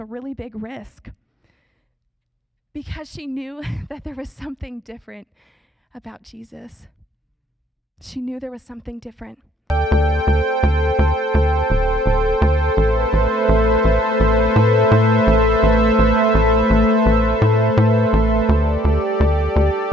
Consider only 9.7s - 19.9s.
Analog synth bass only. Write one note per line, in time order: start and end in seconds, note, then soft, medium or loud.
9.70 9.84 D2 loud
9.91 10.20 D2 loud
10.27 10.42 D2 medium
10.63 10.92 D2 medium
10.99 11.13 D2 medium
11.34 11.63 D2 medium
11.70 11.99 D1 medium
12.06 12.34 D1 medium
12.42 12.70 D2 loud
12.77 13.06 A1 medium
13.13 13.27 A1 medium
13.49 13.77 A1 medium
13.85 13.99 A1 medium
14.20 14.49 A1 medium
14.56 14.84 A2 medium
14.91 15.20 A2 medium
15.27 15.56 A1 loud
15.63 15.91 A1 medium
15.99 16.13 A1 medium
16.34 16.63 A1 medium
16.70 16.84 A1 medium
17.06 17.34 A1 medium
17.42 17.70 A2 medium
17.77 18.06 A2 medium
18.13 18.42 A1 loud
18.49 18.77 D2 loud
18.85 18.99 D2 medium
19.20 19.49 D2 medium
19.56 19.70 D2 medium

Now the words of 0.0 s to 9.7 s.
a really big risk because she knew that there was something different about Jesus. She knew there was something different.